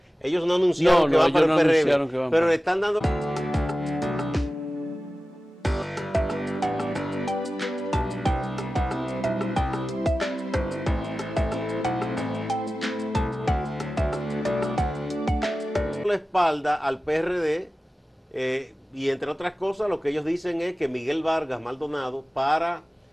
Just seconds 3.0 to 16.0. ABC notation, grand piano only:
X:1
M:4/4
L:1/16
Q:1/4=92
K:G
V:1 name="Grand piano" clef=bass
D,,3 D,,3 C,,2 z8 | G,,,3 G,,,3 A,,,2 G,,,2 z4 B,,,2 | C,,3 C,,3 B,,,2 C,,2 z4 G,,,2 | A,,,3 A,,,3 B,,,2 A,,,2 z4 C,,2 |
D,,3 D,,3 C,,2 D,,2 z4 F,,,2 |]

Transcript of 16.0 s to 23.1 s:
la espalda al PRD eh, y entre otras cosas lo que ellos dicen es que Miguel Vargas Maldonado para